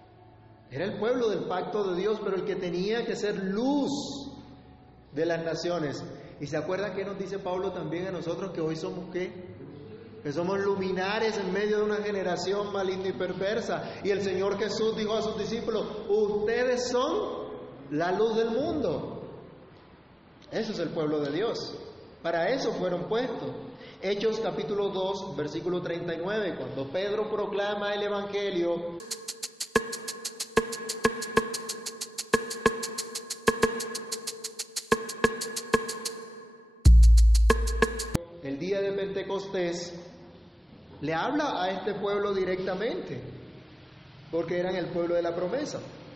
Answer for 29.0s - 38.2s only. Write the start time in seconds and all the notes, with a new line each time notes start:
29.11 shaker
29.28 shaker
29.43 shaker
29.61 shaker
29.76 cross-stick, shaker
29.93 shaker
30.08 shaker
30.25 shaker
30.40 shaker
30.57 cross-stick, shaker
30.73 shaker
30.89 shaker
31.04 cross-stick, shaker
31.22 shaker
31.37 cross-stick, shaker
31.54 shaker
31.69 shaker
31.86 shaker
32.01 shaker
32.19 shaker
32.34 cross-stick, shaker
32.51 shaker
32.66 cross-stick, shaker
32.83 shaker
32.98 shaker
33.15 shaker
33.31 shaker
33.47 cross-stick, shaker
33.63 cross-stick, shaker
33.80 shaker
33.95 shaker
34.12 shaker
34.27 shaker
34.44 shaker
34.59 shaker
34.77 shaker
34.92 cross-stick, shaker
35.09 shaker
35.24 cross-stick, shaker
35.41 shaker
35.57 shaker
35.74 cross-stick, shaker
35.89 shaker
36.06 shaker
36.85 kick, shaker
37.03 shaker
37.18 shaker
37.35 shaker
37.50 cross-stick, shaker
37.67 shaker
37.82 cross-stick, shaker
38.00 shaker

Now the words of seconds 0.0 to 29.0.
Era el pueblo del pacto de Dios, pero el que tenía que ser luz de las naciones. ¿Y se acuerdan que nos dice Pablo también a nosotros que hoy somos qué? Que somos luminares en medio de una generación maligna y perversa. Y el Señor Jesús dijo a sus discípulos, ustedes son la luz del mundo. Eso es el pueblo de Dios. Para eso fueron puestos. Hechos capítulo 2, versículo 39, cuando Pedro proclama el Evangelio